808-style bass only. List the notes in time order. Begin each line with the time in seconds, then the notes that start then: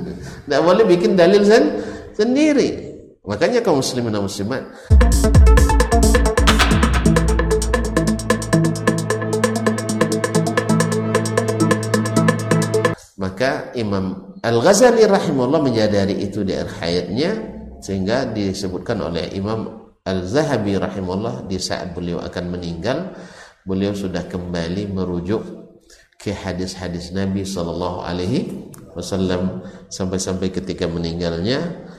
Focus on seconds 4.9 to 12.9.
5.01 A1
5.12 A1
5.24 A1
5.47 A1
5.57 A1
5.69 A1
5.92 A1
6.03 A1
6.15 A1
6.37 A1
6.48 A1
6.60 A1